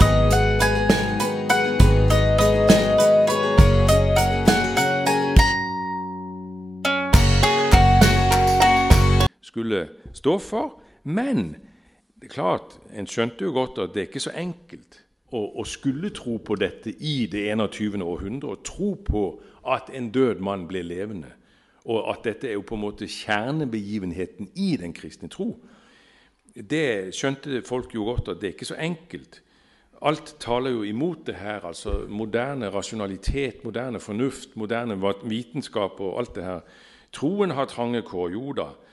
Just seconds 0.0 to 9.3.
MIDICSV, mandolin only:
0, 0, Header, 1, 2, 480
1, 0, Start_track
1, 0, Tempo, 593472
1, 11, Time_signature, 6, 3, 24, 8
1, 7494, End_track
2, 0, Start_track
2, 0, Title_t, "Mandolin"
2, 0, Program_c, 0, 25
2, 11, Note_on_c, 0, 75, 85
2, 259, Note_off_c, 0, 75, 0
2, 262, Note_on_c, 0, 78, 75
2, 496, Note_off_c, 0, 78, 0
2, 499, Note_on_c, 0, 80, 85
2, 1186, Note_off_c, 0, 80, 0
2, 1212, Note_on_c, 0, 78, 87
2, 1663, Note_off_c, 0, 78, 0
2, 1701, Note_on_c, 0, 75, 80
2, 1919, Note_off_c, 0, 75, 0
2, 1929, Note_on_c, 0, 75, 73
2, 2171, Note_off_c, 0, 75, 0
2, 2181, Note_on_c, 0, 75, 81
2, 2644, Note_off_c, 0, 75, 0
2, 2648, Note_on_c, 0, 73, 77
2, 3139, Note_off_c, 0, 73, 0
2, 3142, Note_on_c, 0, 75, 80
2, 3364, Note_off_c, 0, 75, 0
2, 3367, Note_on_c, 0, 78, 81
2, 3613, Note_off_c, 0, 78, 0
2, 3623, Note_on_c, 0, 78, 83
2, 3848, Note_off_c, 0, 78, 0
2, 3857, Note_on_c, 0, 78, 88
2, 4095, Note_off_c, 0, 78, 0
2, 4098, Note_on_c, 0, 80, 88
2, 4322, Note_off_c, 0, 80, 0
2, 4358, Note_on_c, 0, 82, 94
2, 5514, Note_off_c, 0, 82, 0
2, 5538, Note_on_c, 0, 61, 79
2, 5984, Note_off_c, 0, 61, 0
2, 6011, Note_on_c, 0, 68, 92
2, 6254, Note_off_c, 0, 68, 0
2, 6257, Note_on_c, 0, 66, 82
2, 6484, Note_off_c, 0, 66, 0
2, 6493, Note_on_c, 0, 66, 93
2, 6960, Note_off_c, 0, 66, 0
2, 6970, Note_on_c, 0, 66, 94
2, 7494, Note_off_c, 0, 66, 0
2, 7494, End_track
0, 0, End_of_file